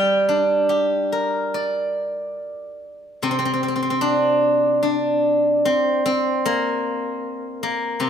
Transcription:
guzheng
Already playing: G3 F5 G5
0.29 D4
0.69 G4
1.12 A#4
1.54 D5
3.22 C3 C4
3.31 C4
3.39 C4
3.45 C4
3.54 C4
3.63 C4
3.68 C4
3.76 C4
3.83 C4
3.90 C4
4.01 D4
4.83 D4
5.65 C4
6.06 C4
6.46 A#3
7.63 A#3
8.00 C3 C4

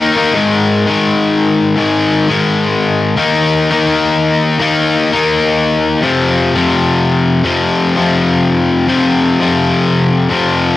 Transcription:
overdriven electric guitar
Already playing: D#3
0.00 A#3 D#4
0.16 D#3 A#3 D#4
0.34 G#2 D#3 G#3
0.86 G#2 D#3 G#3
1.76 G#2 D#3 G#3
2.28 G#2 D#3 G#3
3.17 D#3 A#3 D#4
3.71 D#3 A#3 D#4
4.59 D#3 A#3 D#4
5.12 D#3 A#3 D#4
6.02 F2 C3 F3
6.55 F2 C3 F3
7.43 F2 C3 F3
7.96 F2 C3 F3
8.88 F2 C3 F3
9.40 F2 C3 F3
10.29 F2 C3 F3

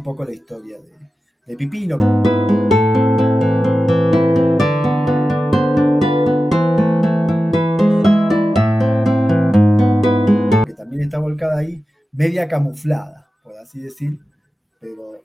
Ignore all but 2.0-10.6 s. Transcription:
nylon-string guitar
Already playing: G#2 E5
2.01 B3
2.25 B3 E4 B4
2.49 G#3
2.71 A2 A4
2.95 C4
3.18 C4 E4
3.41 E3
3.64 C4
3.88 E3
4.13 C4 E4
4.36 C4
4.60 D3 D5
4.84 B3
5.07 B3 F4
5.30 D4
5.53 B3 C5
5.77 D4
6.01 B3 F4 B4
6.26 B3
6.51 E3 C5
6.78 A3
7.03 A3 E4
7.28 E4
7.53 E3 B4
7.79 G#3 C5
8.04 G#3 E4 E5
8.30 E4 D5
8.56 A2 E5
8.80 C4
9.06 C4 E4
9.29 E3
9.54 G#2
9.79 B3
10.03 B3 E4 B4
10.27 G#3
10.52 A2 A4

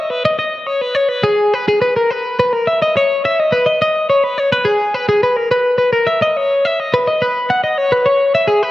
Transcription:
clean electric guitar
Already playing: D#5
0.10 B4
0.25 D#5
0.39 D#5
0.67 C#5
0.81 B4
0.95 C#5
1.09 B4
1.24 G#4
1.54 B4
1.68 G#4
1.82 B4
1.96 A#4
2.11 B4
2.39 B4
2.53 A#4
2.67 E5
2.82 D#5
2.97 C#5
3.25 E5
3.40 D#5
3.52 B4
3.66 D#5
3.82 D#5
4.10 C#5
4.24 B4
4.38 C#5
4.52 B4
4.65 G#4
4.94 B4
5.09 G#4
5.23 B4
5.37 A#4
5.51 B4
5.78 B4
5.93 A#4
6.07 E5
6.22 D#5
6.37 C#5
6.65 E5
6.80 D#5
6.94 B4
7.08 D#5
7.22 B4
7.50 F#5
7.64 D#5
7.78 C#5
7.92 B4
8.06 C#5
8.35 E5
8.48 G#4
8.63 B4

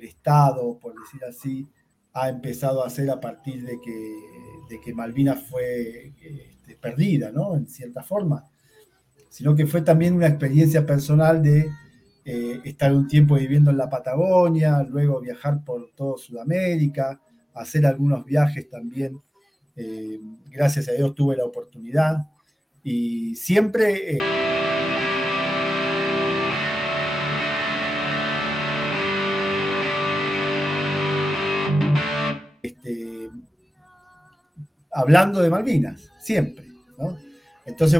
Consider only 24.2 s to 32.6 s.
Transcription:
distorted electric guitar
Already playing: C3 E3 G3 E4 G4
24.97 E3 G3 E4 G4
25.01 C3
26.49 D3 F#3 A3 D4 F#4
27.40 D3 F#3 A3 D4 F#4
28.91 G2 D3 G3 B3 D4 G4
29.82 G2 D3 G3 B3 D4 G4
31.34 G2 D3 G3
31.65 G2 D3
31.81 G2 D3
31.95 D3 A3 D4

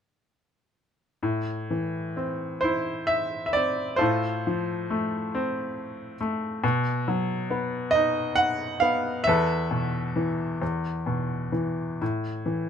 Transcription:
upright piano
1.23 A2
1.70 E3
2.17 C4
2.61 E4 C5
3.07 E5
3.46 E5
3.53 C4 D5
3.96 F4 A4 C5
4.01 A2
4.47 F3
4.90 A3
5.35 C4
6.21 A3
6.64 B2
7.08 F#3
7.50 B3
7.91 D#5
7.95 D#4
8.35 F#5
8.80 B3 F5
9.24 E2 E5
9.28 A4 B4
9.71 B2
10.16 E3
10.62 E2
11.06 B2
11.52 E3
12.01 A2
12.46 E3

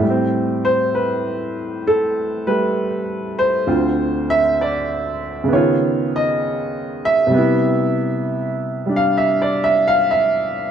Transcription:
upright piano
Already playing: E5
0.00 A2 G3
0.10 C4
0.65 C5
0.95 B4
1.87 A4
2.47 G3 A3 B4
3.39 C5
3.67 D2 D3 C4 F4
4.30 E5
4.61 D5
5.44 C#3
5.48 D#3 B3
5.53 F4 C#5
6.16 D#5
7.05 E5
7.27 C3 G3
7.34 B3 E4
8.86 G3 D4
8.96 F5
9.18 E5
9.42 D5
9.64 E5
9.88 F5
10.11 E5

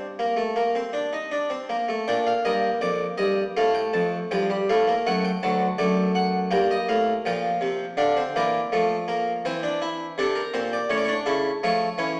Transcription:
harpsichord
Already playing: G2 A#5
0.19 A#3
0.37 A3
0.56 A#3
0.75 C4
0.93 D4
1.13 D#4
1.31 D4
1.50 C4
1.69 A#3
1.89 A3
2.08 A#2 D4 G5
2.27 F5
2.45 G2 A#3 D#5
2.81 F2 D5
3.18 G2 D#5
3.57 A2 A3 F5
3.75 G5
3.93 F2 A5
4.31 G2 F3 G5
4.50 G3
4.69 A2 A3 F5
4.88 A#3
5.07 F#2 A3 F#5
5.25 G5
5.43 D2 F#3 A5
5.78 F#2 A3 D5
6.15 F#5
6.51 G2 A#3 G5
6.71 D#5
6.89 A2 F5
7.25 A#2 F3 G5
7.61 C3
7.97 D3 D4 F5
8.17 C4
8.36 E3 A#3 D5
8.72 F3 A3
9.08 A#3
9.45 E3 C4 C5
9.63 D4
9.82 E4
10.18 C3 D4 A4
10.35 A#4
10.54 A#2 C4 C5
10.73 D5
10.90 A2 C#4 C#5
10.98 D5
11.04 D4 C#5
11.26 C#3 E4 A4
11.63 F3 A3 C#5
11.98 E3 C#4

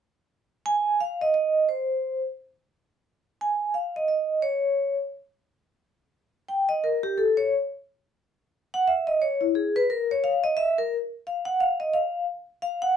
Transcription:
vibraphone
0.66 G#5
1.01 F5
1.21 D#5
1.34 D#5
1.69 C5
3.41 G#5
3.74 F5
3.96 D#5
4.08 D#5
4.42 C#5
6.49 G5
6.69 D#5
6.84 A#4
7.03 G4
7.18 A4
7.37 C#5
8.74 F#5
8.88 E5
9.07 D#5
9.22 C#5
9.41 E4
9.55 G#4
9.76 B4
9.90 A#4
10.11 C#5
10.24 F5
10.44 D#5
10.57 E5
10.78 A#4
11.27 F5
11.45 F#5
11.60 F5
11.80 D#5
11.93 F5
12.62 F5
12.82 F#5

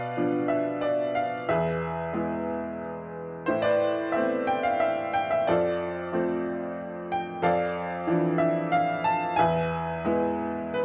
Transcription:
upright piano
Already playing: B2 B4 D5 F5
0.17 F3 B3 D4
0.48 E5
0.81 D5
1.15 F5
1.49 E2 G#4 B4 E5
2.13 G#3 B3 E4
3.46 A2 E4 C5
3.62 B4 D5
4.12 A3 B3 E5
4.16 C4
4.47 G5
4.63 F5
4.80 E5
5.14 G5
5.31 E5
5.47 F2 F4 A4 D5
6.12 F3 A3 C4
7.12 G5
7.42 F2 A4 D5 F5
8.07 E3 F3 D4
8.38 E5
8.72 F5
9.04 A5
9.36 E2 B4 E5 G#5
10.05 G#3 B3 E4
10.74 B4

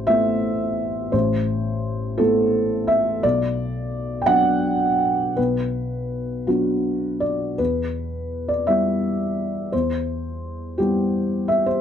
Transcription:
felt piano
Already playing: A1 C5
0.07 A3 B3 E4 E5
1.12 A1 C5
2.18 A3 B3 E4 A4
2.87 E5
3.23 B1 D5
4.22 G5
4.26 F#3 B3 D4 F#5
5.37 B1 B4
6.47 F#3 B3 D4 F#4
7.20 D5
7.58 E2 B4
8.48 D5
8.67 G3 B3 E4 E5
9.72 E2 C5
10.78 G3 B3 E4 G4
11.48 E5
11.66 C5

